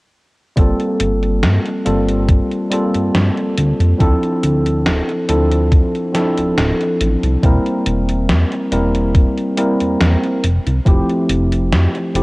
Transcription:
0.56 0.73 G1 loud
0.56 1.81 G3 medium
0.56 1.81 A#3 medium
0.56 1.81 C4 medium
0.56 1.82 F4 medium
0.56 1.82 A4 loud
0.56 kick loud
0.56 closed hi-hat soft
0.80 closed hi-hat soft
1.00 1.45 G1 medium
1.00 closed hi-hat medium
1.23 closed hi-hat soft
1.43 1.59 G2 medium
1.43 snare loud
1.43 closed hi-hat soft
1.65 closed hi-hat soft
1.85 2.41 G1 medium
1.85 2.67 G3 medium
1.85 2.67 A#3 medium
1.85 2.67 C4 medium
1.85 2.67 F4 medium
1.85 2.67 A4 medium
1.85 closed hi-hat medium
2.09 closed hi-hat soft
2.29 kick loud
2.29 closed hi-hat medium
2.52 closed hi-hat soft
2.70 3.95 G3 medium
2.70 3.95 A#3 medium
2.70 3.95 C4 medium
2.70 3.96 F4 medium
2.70 3.96 A4 medium
2.70 closed hi-hat medium
2.94 3.11 G2 soft
2.94 closed hi-hat soft
3.15 3.30 G2 medium
3.15 snare loud
3.15 closed hi-hat soft
3.37 closed hi-hat soft
3.58 3.73 D2 loud
3.58 closed hi-hat medium
3.80 3.94 F2 medium
3.80 closed hi-hat soft
3.98 4.16 D2 medium
3.98 5.23 F3 medium
3.98 5.24 C4 medium
3.98 5.24 D4 medium
3.98 5.24 E4 medium
3.98 5.25 A4 loud
3.98 kick loud
3.98 closed hi-hat medium
4.23 closed hi-hat soft
4.43 4.87 D2 medium
4.43 closed hi-hat medium
4.66 closed hi-hat soft
4.86 5.02 D1 medium
4.86 snare loud
4.86 closed hi-hat soft
5.09 closed hi-hat soft
5.28 5.83 D2 medium
5.28 6.09 F3 medium
5.28 6.10 C4 medium
5.28 6.10 D4 medium
5.28 6.10 E4 medium
5.28 6.10 A4 medium
5.28 closed hi-hat medium
5.51 closed hi-hat soft
5.72 kick loud
5.72 closed hi-hat medium
5.95 closed hi-hat soft
6.13 7.38 F3 medium
6.13 7.38 C4 medium
6.13 7.38 D4 medium
6.13 7.39 E4 medium
6.13 7.39 A4 medium
6.13 snare medium
6.13 closed hi-hat medium
6.38 6.54 D1 soft
6.38 closed hi-hat medium
6.58 6.73 D1 medium
6.58 snare loud
6.58 closed hi-hat soft
6.81 closed hi-hat soft
7.01 7.16 A1 loud
7.01 closed hi-hat medium
7.23 7.37 C2 medium
7.23 closed hi-hat soft
7.43 7.59 E1 loud
7.43 8.67 G3 medium
7.43 8.67 A#3 medium
7.43 8.67 C4 medium
7.43 8.68 E4 medium
7.43 8.68 A#4 loud
7.43 kick loud
7.43 closed hi-hat soft
7.66 closed hi-hat soft
7.86 8.31 E1 medium
7.86 closed hi-hat medium
8.09 closed hi-hat soft
8.29 8.45 E2 medium
8.29 snare loud
8.29 closed hi-hat soft
8.52 closed hi-hat soft
8.72 9.26 E1 medium
8.72 9.53 G3 medium
8.72 9.53 A#3 medium
8.72 9.53 C4 medium
8.72 9.53 E4 medium
8.72 9.54 A#4 medium
8.72 closed hi-hat medium
8.95 closed hi-hat soft
9.15 kick loud
9.15 closed hi-hat soft
9.37 closed hi-hat soft
9.57 10.41 G3 medium
9.57 10.41 A#3 medium
9.57 10.41 C4 medium
9.57 10.41 E4 medium
9.57 10.41 A#4 medium
9.57 closed hi-hat medium
9.80 9.97 E2 soft
9.80 closed hi-hat soft
10.01 10.16 E2 medium
10.01 snare loud
10.01 closed hi-hat soft
10.23 closed hi-hat soft
10.44 10.59 F1 loud
10.44 closed hi-hat medium
10.67 10.80 C2 medium
10.67 closed hi-hat soft
10.85 11.02 F1 loud
10.85 12.09 F3 medium
10.85 12.10 A3 medium
10.85 12.10 C4 medium
10.85 12.10 E4 medium
10.85 12.11 G4 loud
10.85 kick loud
10.85 closed hi-hat soft
11.09 closed hi-hat soft
11.29 11.73 F1 medium
11.29 closed hi-hat medium
11.52 closed hi-hat soft
11.72 11.88 F2 medium
11.72 snare loud
11.72 closed hi-hat soft
11.95 closed hi-hat soft
12.14 12.23 F1 medium
12.14 12.23 F3 medium
12.14 12.23 A3 medium
12.14 12.23 C4 medium
12.14 12.23 E4 medium
12.14 12.23 G4 medium
12.14 closed hi-hat medium

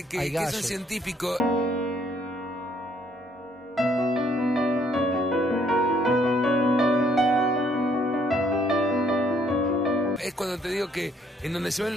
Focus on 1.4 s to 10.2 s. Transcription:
1.40 3.71 F#2 soft
1.40 2.54 A#3 medium
1.40 3.72 A#4 soft
1.40 3.72 C#5 soft
1.40 3.72 F#5 soft
3.77 4.90 B2 soft
3.77 4.16 E5 medium
3.98 4.28 F#4 soft
4.16 4.48 D4 soft
4.16 4.54 D5 medium
4.38 4.67 B3 soft
4.56 4.87 F#4 soft
4.56 4.94 D5 medium
4.76 4.94 D4 soft
4.93 6.04 F#2 medium
4.93 5.31 C#5 medium
5.14 5.43 F#4 soft
5.32 5.62 E4 soft
5.32 5.69 B4 medium
5.50 5.80 A#3 soft
5.68 5.99 F#4 soft
5.68 6.06 A#4 medium
5.89 6.07 E4 soft
6.05 8.26 B2 medium
6.05 6.43 B4 medium
6.24 6.54 F#4 soft
6.44 6.74 D4 soft
6.44 6.81 C#5 medium
6.61 6.91 B3 soft
6.79 7.11 F#4 soft
6.79 7.17 D5 medium
7.00 7.54 D4 soft
7.17 8.30 F#5 loud
7.37 7.67 F#4 soft
7.56 7.86 D4 soft
7.74 8.04 B3 soft
7.94 8.23 F#4 soft
8.13 8.31 D4 soft
8.30 9.42 G2 medium
8.30 8.68 E5 medium
8.52 8.81 G4 soft
8.70 9.00 E4 soft
8.70 9.07 D5 medium
8.91 9.20 B3 soft
9.08 9.39 G4 soft
9.08 9.46 D5 medium
9.30 9.47 E4 soft
9.48 10.16 G2 medium
9.48 9.85 C#5 medium
9.69 9.97 F4 soft
9.85 10.16 B3 soft
9.85 10.16 D5 medium
10.05 10.16 G3 soft

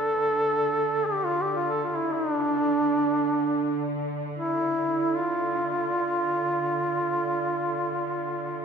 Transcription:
0.00 8.64 D3 soft
0.00 1.07 A4 medium
1.06 1.26 G4 medium
1.24 1.43 F4 medium
1.41 1.52 G4 medium
1.52 1.70 F4 medium
1.52 1.57 G4 soft
1.68 1.83 A4 medium
1.82 1.98 F4 medium
1.97 2.15 E4 medium
2.14 2.33 D#4 medium
2.33 4.06 D4 medium
4.38 5.18 E4 medium
5.16 8.64 F4 medium

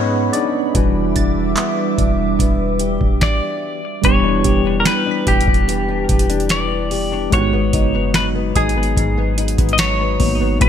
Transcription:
0.00 0.30 G#2 loud
0.00 0.75 G#2 medium
0.00 0.74 F#3 medium
0.00 0.71 G#3 medium
0.00 0.76 B3 medium
0.00 1.57 B3 medium
0.00 0.77 C#4 medium
0.00 0.32 D#4 medium
0.00 0.76 D#4 medium
0.00 0.71 F#4 medium
0.00 0.72 G#4 medium
0.00 0.76 B4 medium
0.00 0.77 C#5 loud
0.00 0.77 D#5 loud
0.00 0.72 F#5 medium
0.00 0.72 B5 medium
0.33 0.74 D4 medium
0.33 0.83 D#4 medium
0.33 1.94 D5 medium
0.33 closed hi-hat medium
0.75 1.14 E1 loud
0.75 3.80 E3 medium
0.75 4.00 G3 medium
0.75 3.19 G3 medium
0.75 4.00 D4 medium
0.75 4.00 F#4 medium
0.75 3.19 E5 medium
0.75 3.19 D6 medium
0.75 kick loud
0.75 closed hi-hat medium
1.16 1.55 E1 loud
1.16 1.98 D4 medium
1.16 3.21 A6 medium
1.16 kick medium
1.16 closed hi-hat medium
1.57 2.39 B3 medium
1.57 clap loud
1.57 closed hi-hat medium
1.98 2.38 E1 loud
1.98 3.80 D4 medium
1.98 kick medium
1.98 closed hi-hat medium
2.39 2.98 E1 loud
2.39 3.80 B3 medium
2.39 kick medium
2.39 closed hi-hat medium
2.79 3.80 G4 medium
2.79 closed hi-hat medium
3.01 3.21 E1 loud
3.01 kick medium
3.21 4.04 D5 medium
3.21 kick loud
3.21 snare medium
4.02 4.43 E1 loud
4.02 5.67 E3 medium
4.02 7.27 G3 medium
4.02 7.28 B3 medium
4.02 7.29 D4 medium
4.02 4.75 C#5 loud
4.02 kick loud
4.02 closed hi-hat medium
4.06 7.30 G4 medium
4.24 4.64 D4 medium
4.44 4.84 E1 loud
4.44 5.26 G4 medium
4.44 kick medium
4.44 closed hi-hat medium
4.65 5.05 D4 medium
4.80 4.86 A#4 medium
4.85 6.50 B3 medium
4.85 5.29 B4 medium
4.85 6.91 G6 medium
4.85 snare loud
4.85 closed hi-hat medium
5.06 5.46 D4 medium
5.11 7.13 B6 medium
5.27 6.06 E1 loud
5.27 6.08 G4 medium
5.27 6.54 G4 medium
5.27 kick medium
5.27 closed hi-hat medium
5.41 closed hi-hat medium
5.47 5.87 D4 medium
5.47 kick loud
5.54 closed hi-hat soft
5.68 7.40 E3 medium
5.68 closed hi-hat medium
5.88 6.28 D4 medium
6.09 7.28 E1 loud
6.09 6.90 G4 medium
6.09 kick medium
6.09 closed hi-hat medium
6.19 closed hi-hat medium
6.30 6.69 D4 medium
6.30 closed hi-hat medium
6.40 closed hi-hat soft
6.49 7.53 B3 medium
6.49 7.33 D5 loud
6.49 snare loud
6.49 closed hi-hat medium
6.71 7.11 D4 medium
6.91 7.41 G4 medium
6.91 open hi-hat medium
7.12 7.41 D4 medium
7.30 7.72 G#1 loud
7.30 8.96 G#2 medium
7.30 10.15 G#3 medium
7.30 10.16 B3 medium
7.30 10.16 D#4 medium
7.30 8.11 C#5 loud
7.30 9.37 F#6 medium
7.30 kick loud
7.30 closed hi-hat medium
7.35 10.17 F#4 medium
7.53 7.93 B3 medium
7.73 8.52 F#1 loud
7.73 8.54 D#4 medium
7.73 kick medium
7.73 closed hi-hat medium
7.94 8.34 B3 medium
8.14 9.78 F#3 medium
8.14 8.26 B4 medium
8.14 snare loud
8.14 closed hi-hat medium
8.35 8.75 B3 medium
8.56 8.95 G#1 loud
8.56 9.37 D#4 medium
8.56 9.76 G#4 medium
8.56 10.60 D#6 medium
8.56 kick loud
8.56 closed hi-hat medium
8.69 closed hi-hat medium
8.76 9.16 B3 medium
8.83 closed hi-hat soft
8.97 9.56 G#1 loud
8.97 10.61 G#2 medium
8.97 kick loud
8.97 closed hi-hat medium
9.17 9.57 B3 medium
9.38 10.19 D#4 medium
9.38 closed hi-hat medium
9.48 closed hi-hat medium
9.58 10.18 G#1 loud
9.58 9.98 B3 medium
9.58 kick loud
9.58 closed hi-hat medium
9.69 closed hi-hat soft
9.73 9.79 D#5 medium
9.78 10.69 F#3 medium
9.78 10.57 C#5 loud
9.78 snare loud
9.78 closed hi-hat medium
9.99 10.39 B3 medium
10.19 10.59 G#1 loud
10.19 10.61 A#3 medium
10.19 10.61 B3 soft
10.19 10.69 D#4 medium
10.19 10.61 D#4 soft
10.19 10.62 F#4 medium
10.19 kick loud
10.19 open hi-hat medium
10.40 10.69 B3 medium
10.59 10.69 A1 loud
10.59 10.69 A2 medium
10.59 10.69 A3 medium
10.59 10.69 C4 medium
10.59 10.69 E4 medium
10.59 10.69 C5 loud
10.59 kick loud
10.59 closed hi-hat medium
10.64 10.69 F#4 medium

